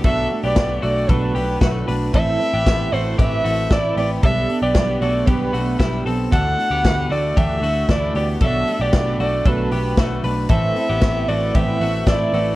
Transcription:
<<
  \new Staff \with { instrumentName = "Violin" } { \time 4/4 \key a \dorian \tempo 4 = 115 e''8. d''8. d''8 b'4. r8 | e''4. c''8 e''4 d''8 d''8 | e''8. d''8. d''8 b'4. r8 | fis''4. d''8 e''4 d''8 d''8 |
e''8. d''8. d''8 b'4. r8 | e''4. d''8 e''4 d''4 | }
  \new Staff \with { instrumentName = "Clean electric guitar" } { \time 4/4 \key a \dorian <d' a'>8. <b g'>8. <a fis'>8 <d' a'>8 <b g'>8 <a fis'>8 <d' b'>8 | <c' a'>8. <b g'>8. <a fis'>8 <b g'>8 <a fis'>8 <a e'>8 <b g'>8 | <d' a'>8. <b g'>8. <a fis'>8 <b g'>8 <a fis'>8 <g e'>8 <c' a'>8 | <d' a'>8. <b g'>8. <a fis'>8 <d' g'>8 <a fis'>8 <a e'>8 <b g'>8 |
<d' a'>8. <b g'>8. <a fis'>8 <d' a'>8 <b g'>8 <a fis'>8 <d' b'>8 | <c' a'>8. <b g'>8. <a fis'>8 <b g'>8 <a fis'>8 <a e'>8 <a fis'>8 | }
  \new Staff \with { instrumentName = "Steel-string acoustic guitar" } { \time 4/4 \key a \dorian <b, fis a d' fis'>8 <a d' fis'>8 <fis a d' fis'>8 <a d' fis'>8 <b, fis a d' fis'>8 <a d' fis'>8 <fis a d' fis'>8 <a d' fis'>8 | <a, e a c' e' b'>8 <a c' e' b'>8 <a c' e' b'>8 <a c' e' b'>8 <a, e a c' e' b'>8 <a c' e' b'>8 <a c' e' b'>8 <a c' e' b'>8 | <b, g b d' g'>8 <b d' g'>8 <g b d' g'>8 <b d' g'>8 <b, g b d' g'>8 <d' g'>8 <g b d' g'>8 <b d' g'>8 | <d e a d' fis'>8 <a d' fis'>8 <e a d' fis'>8 <a d' fis'>8 <d e a d' fis'>8 <a d' fis'>8 <e a d' fis'>8 <a d' fis'>8 |
<b, fis a d' fis'>8 <a d' fis'>8 <fis a d' fis'>8 <a d' fis'>8 <b, fis a d' fis'>8 <a d' fis'>8 <fis a d' fis'>8 <a d' fis'>8 | <a, e a c' e' b'>8 <a c' e' b'>8 <a c' e' b'>8 <a c' e' b'>8 <a, e a c' e' b'>8 <a c' e'>8 <a c' e' b'>8 <a c' e' b'>8 | }
  \new Staff \with { instrumentName = "Picked electric bass" } { \clef bass \time 4/4 \key a \dorian b,,8 r16 b,,16 b,,8 b,,8 b,,8 b,,8 b,,8 b,,8 | a,,8 r16 a,,16 a,,8 a,,8 a,,8 a,,8 a,,8 a,,8 | b,,8 r16 b,,16 b,,8 b,,8 b,,8 b,,8 b,,8 b,,8 | d,8 r16 d,16 d,8 d,8 d,8 d,8 d,8 d,8 |
b,,8 r16 b,,16 b,,8 b,,8 b,,8 b,,8 b,,8 b,,8 | a,,8 r16 a,,16 a,,8 a,,8 a,,8 a,,8 a,,8 a,,8 | }
  \new DrumStaff \with { instrumentName = "Drums" } \drummode { \time 4/4 <hhp bd cymr>8 hho8 <hhp bd cymr sn>8 hho8 <hhp bd cymr>8 hho8 <hhp bd cymr sn>8 hho8 | <hhp bd cymr>8 hho8 <hhp bd cymr sn>8 hho8 <hhp bd cymr>8 hho8 <hhp bd cymr sn>8 hho8 | <hhp bd cymr>8 hho8 <hhp bd cymr sn>8 hho8 <hhp bd cymr>8 hho8 <hhp bd cymr sn>8 hho8 | <hhp bd cymr>8 hho8 <hhp bd cymr sn>8 hho8 <hhp bd cymr>8 hho8 <hhp bd cymr sn>8 hho8 |
<hhp bd cymr>8 hho8 <hhp bd cymr sn>8 hho8 <hhp bd cymr>8 hho8 <hhp bd cymr sn>8 hho8 | <hhp bd cymr>8 hho8 <hhp bd cymr sn>8 hho8 <hhp bd cymr>8 hho8 <hhp bd cymr sn>8 hho8 | }
>>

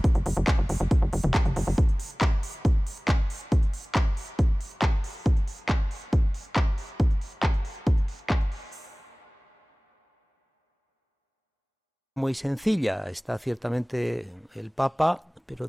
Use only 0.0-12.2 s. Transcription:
<<
  \new Staff \with { instrumentName = "Analog synth bass" } { \clef bass \time 4/4 \key e \mixolydian \tempo 4 = 138 r16 fis,,16 fis,,16 fis,,16 r16 fis,,16 fis,,16 fis,,16 r16 fis,,16 fis,,16 e,,16 r16 fis,,16 fis,,16 fis,,16 | r1 | r1 | r1 |
r1 | r1 | r1 | }
  \new DrumStaff \with { instrumentName = "Drums" } \drummode { \time 4/4 <hh bd>16 hh16 hho16 hh16 <hc hh bd>8 hho16 hh16 <hh bd>8 hho16 <hh toml>16 <hc hh bd>16 <hh toml>16 hho16 hho16 | <hh bd>16 hh16 hho16 hh16 <hc hh bd>8 hho16 hh16 <hh bd>8 hho16 hh16 <hc hh bd>8 hho16 hh16 | <hh bd>16 hh16 hho16 hh16 <hc hh bd>8 hho16 hh16 <hh bd>8 hho16 hh16 <hc hh bd>8 hho16 hho16 | <hh bd>16 hh16 hho16 hh16 <hc hh bd>8 hho16 hh16 <hh bd>8 hho16 hh16 <hc hh bd>8 hho16 hh16 |
<hh bd>16 hh16 hho16 hh16 <hc hh bd>16 hh16 hho16 hh16 <hh bd>16 hh16 hho16 hh16 <hc hh bd>16 hh16 hho16 hho16 | r4 r4 r4 r4 | r4 r4 r4 r4 | }
>>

